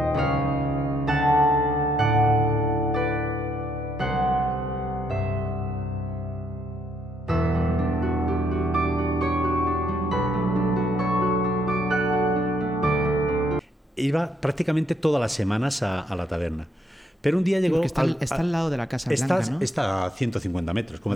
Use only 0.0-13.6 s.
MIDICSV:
0, 0, Header, 1, 2, 480
1, 0, Start_track
1, 0, Tempo, 914634
1, 559, Time_signature, 3, 2, 24, 8
1, 1045, Tempo, 958466
1, 1525, Tempo, 1069519
1, 2965, Tempo, 1121495
1, 3445, Tempo, 975610
1, 3925, Tempo, 937500
1, 4405, Tempo, 891530
1, 5365, Tempo, 914634
1, 6738, End_track
2, 0, Start_track
2, 0, Title_t, "Harp"
2, 0, Program_c, 0, 46
2, 0, Note_on_c, 0, 27, 70
2, 0, Note_on_c, 0, 39, 73
2, 0, Note_on_c, 0, 58, 52
2, 0, Note_on_c, 0, 65, 56
2, 0, Note_on_c, 0, 72, 67
2, 0, Note_on_c, 0, 75, 95
2, 0, Note_on_c, 0, 77, 99
2, 0, Note_on_c, 0, 79, 104
2, 0, Note_on_c, 0, 82, 102
2, 75, Note_on_c, 0, 37, 63
2, 80, Note_off_c, 0, 77, 0
2, 82, Note_on_c, 0, 61, 52
2, 89, Note_on_c, 0, 63, 53
2, 90, Note_on_c, 0, 73, 71
2, 97, Note_on_c, 0, 77, 92
2, 101, Note_off_c, 0, 27, 0
2, 102, Note_off_c, 0, 39, 0
2, 102, Note_off_c, 0, 58, 0
2, 102, Note_off_c, 0, 79, 0
2, 103, Note_off_c, 0, 82, 0
2, 105, Note_off_c, 0, 72, 0
2, 562, Note_on_c, 0, 38, 70
2, 566, Note_on_c, 0, 81, 112
2, 571, Note_on_c, 0, 78, 79
2, 577, Note_off_c, 0, 75, 0
2, 579, Note_off_c, 0, 37, 0
2, 579, Note_off_c, 0, 61, 0
2, 579, Note_off_c, 0, 63, 0
2, 579, Note_off_c, 0, 65, 0
2, 580, Note_off_c, 0, 77, 0
2, 582, Note_off_c, 0, 73, 0
2, 1037, Note_off_c, 0, 78, 0
2, 1042, Note_on_c, 0, 45, 53
2, 1044, Note_on_c, 0, 78, 98
2, 1049, Note_on_c, 0, 74, 67
2, 1515, Note_off_c, 0, 74, 0
2, 1521, Note_on_c, 0, 74, 82
2, 1529, Note_on_c, 0, 71, 61
2, 1990, Note_off_c, 0, 78, 0
2, 1992, Note_on_c, 0, 36, 59
2, 1997, Note_on_c, 0, 78, 86
2, 2001, Note_on_c, 0, 72, 75
2, 2014, Note_off_c, 0, 74, 0
2, 2015, Note_off_c, 0, 45, 0
2, 2018, Note_off_c, 0, 38, 0
2, 2018, Note_off_c, 0, 81, 0
2, 2487, Note_on_c, 0, 43, 45
2, 2490, Note_off_c, 0, 72, 0
2, 2492, Note_on_c, 0, 76, 63
2, 2495, Note_on_c, 0, 72, 44
2, 2822, Note_off_c, 0, 78, 0
2, 3265, Note_off_c, 0, 71, 0
2, 3445, Note_on_c, 0, 28, 64
2, 3449, Note_off_c, 0, 76, 0
2, 3450, Note_on_c, 0, 40, 67
2, 3451, Note_on_c, 0, 88, 98
2, 3455, Note_on_c, 0, 76, 77
2, 3465, Note_off_c, 0, 36, 0
2, 3465, Note_off_c, 0, 43, 0
2, 3469, Note_off_c, 0, 72, 0
2, 3576, Note_on_c, 0, 55, 56
2, 3694, Note_on_c, 0, 62, 57
2, 3810, Note_on_c, 0, 66, 59
2, 3937, Note_on_c, 0, 67, 56
2, 4051, Note_off_c, 0, 66, 0
2, 4057, Note_on_c, 0, 66, 54
2, 4168, Note_off_c, 0, 62, 0
2, 4173, Note_on_c, 0, 62, 53
2, 4174, Note_on_c, 0, 86, 92
2, 4180, Note_on_c, 0, 74, 63
2, 4291, Note_off_c, 0, 66, 0
2, 4298, Note_on_c, 0, 66, 52
2, 4407, Note_off_c, 0, 67, 0
2, 4412, Note_on_c, 0, 67, 60
2, 4415, Note_on_c, 0, 85, 87
2, 4421, Note_on_c, 0, 73, 70
2, 4532, Note_off_c, 0, 66, 0
2, 4538, Note_on_c, 0, 66, 57
2, 4654, Note_off_c, 0, 62, 0
2, 4661, Note_on_c, 0, 62, 52
2, 4770, Note_off_c, 0, 55, 0
2, 4776, Note_on_c, 0, 55, 57
2, 4899, Note_on_c, 0, 35, 65
2, 4900, Note_on_c, 0, 83, 97
2, 4907, Note_on_c, 0, 71, 64
2, 4912, Note_off_c, 0, 28, 0
2, 4913, Note_off_c, 0, 55, 0
2, 4915, Note_off_c, 0, 88, 0
2, 4916, Note_off_c, 0, 40, 0
2, 4917, Note_off_c, 0, 67, 0
2, 4918, Note_off_c, 0, 76, 0
2, 5020, Note_on_c, 0, 57, 57
2, 5131, Note_off_c, 0, 62, 0
2, 5138, Note_on_c, 0, 62, 56
2, 5226, Note_off_c, 0, 85, 0
2, 5243, Note_off_c, 0, 66, 0
2, 5249, Note_on_c, 0, 66, 56
2, 5370, Note_off_c, 0, 73, 0
2, 5371, Note_on_c, 0, 69, 57
2, 5372, Note_on_c, 0, 85, 93
2, 5377, Note_on_c, 0, 73, 71
2, 5484, Note_off_c, 0, 66, 0
2, 5491, Note_on_c, 0, 66, 55
2, 5603, Note_off_c, 0, 62, 0
2, 5609, Note_on_c, 0, 62, 54
2, 5723, Note_off_c, 0, 66, 0
2, 5727, Note_off_c, 0, 86, 0
2, 5730, Note_on_c, 0, 66, 48
2, 5733, Note_on_c, 0, 86, 77
2, 5734, Note_off_c, 0, 74, 0
2, 5740, Note_on_c, 0, 74, 62
2, 5845, Note_off_c, 0, 69, 0
2, 5850, Note_on_c, 0, 69, 58
2, 5853, Note_on_c, 0, 90, 100
2, 5858, Note_on_c, 0, 78, 72
2, 5963, Note_off_c, 0, 66, 0
2, 5969, Note_on_c, 0, 66, 55
2, 6084, Note_off_c, 0, 62, 0
2, 6091, Note_on_c, 0, 62, 50
2, 6214, Note_off_c, 0, 57, 0
2, 6220, Note_on_c, 0, 57, 54
2, 6330, Note_off_c, 0, 86, 0
2, 6335, Note_on_c, 0, 38, 67
2, 6336, Note_off_c, 0, 74, 0
2, 6338, Note_on_c, 0, 86, 89
2, 6342, Note_on_c, 0, 74, 79
2, 6349, Note_off_c, 0, 66, 0
2, 6349, Note_off_c, 0, 83, 0
2, 6350, Note_off_c, 0, 35, 0
2, 6351, Note_off_c, 0, 85, 0
2, 6351, Note_off_c, 0, 90, 0
2, 6353, Note_off_c, 0, 71, 0
2, 6353, Note_off_c, 0, 73, 0
2, 6355, Note_off_c, 0, 78, 0
2, 6446, Note_off_c, 0, 57, 0
2, 6452, Note_on_c, 0, 57, 59
2, 6576, Note_on_c, 0, 60, 59
2, 6694, Note_on_c, 0, 65, 56
2, 6738, Note_off_c, 0, 38, 0
2, 6738, Note_off_c, 0, 57, 0
2, 6738, Note_off_c, 0, 60, 0
2, 6738, Note_off_c, 0, 62, 0
2, 6738, Note_off_c, 0, 65, 0
2, 6738, Note_off_c, 0, 69, 0
2, 6738, Note_off_c, 0, 74, 0
2, 6738, Note_off_c, 0, 86, 0
2, 6738, End_track
0, 0, End_of_file